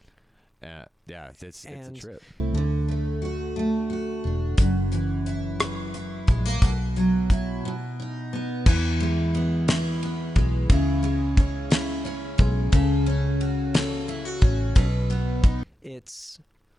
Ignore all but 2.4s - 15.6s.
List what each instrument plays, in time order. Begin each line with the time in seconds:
Already playing: fingered electric bass C2, steel-string acoustic guitar A2 A3 C4 E4
2.53 fingered electric bass D2, steel-string acoustic guitar D3
2.88 steel-string acoustic guitar A3
3.22 steel-string acoustic guitar F#4
3.56 steel-string acoustic guitar A3
3.90 steel-string acoustic guitar F#4
4.24 fingered electric bass E1, steel-string acoustic guitar D4
4.58 fingered electric bass F#1, steel-string acoustic guitar F#2, kick, closed hi-hat
4.92 steel-string acoustic guitar E3, closed hi-hat
5.26 steel-string acoustic guitar E4, closed hi-hat
5.60 steel-string acoustic guitar E3, cross-stick, closed hi-hat
5.94 steel-string acoustic guitar E4, closed hi-hat
6.27 fingered electric bass A#1, steel-string acoustic guitar G#3, kick, closed hi-hat
6.45 steel-string acoustic guitar A#3
6.62 fingered electric bass B1, steel-string acoustic guitar B2, kick, closed hi-hat
6.96 steel-string acoustic guitar F#3, closed hi-hat
7.30 steel-string acoustic guitar E4, kick, closed hi-hat
7.65 steel-string acoustic guitar B2
8.00 steel-string acoustic guitar D#4
8.33 steel-string acoustic guitar B3
8.66 fingered electric bass E2, steel-string acoustic guitar E3 E4, kick, crash
9.00 steel-string acoustic guitar G#3, ride
9.35 steel-string acoustic guitar B3, ride
9.68 steel-string acoustic guitar E4, snare, ride
10.03 steel-string acoustic guitar B3, ride
10.36 fingered electric bass B1, steel-string acoustic guitar G#3, kick, ride
10.70 fingered electric bass C#2, steel-string acoustic guitar C#3 E4, kick, ride
11.03 steel-string acoustic guitar G#3, ride
11.37 steel-string acoustic guitar C#4, kick, ride
11.70 steel-string acoustic guitar E4, snare, ride
12.05 steel-string acoustic guitar C#4, ride
12.38 fingered electric bass B1, steel-string acoustic guitar G#3, kick, ride
12.72 fingered electric bass C#2, steel-string acoustic guitar C#3 A4, kick, ride
13.06 steel-string acoustic guitar C#4, ride
13.41 steel-string acoustic guitar F#4, ride
13.74 steel-string acoustic guitar A4, snare, ride
14.08 steel-string acoustic guitar E4, ride
14.25 steel-string acoustic guitar F#4
14.41 fingered electric bass A1, steel-string acoustic guitar C#4, kick, ride
14.75 fingered electric bass B1, steel-string acoustic guitar B2 B4, kick, ride
15.10 steel-string acoustic guitar B3, ride
15.43 steel-string acoustic guitar D#4, kick, ride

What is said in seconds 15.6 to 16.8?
It's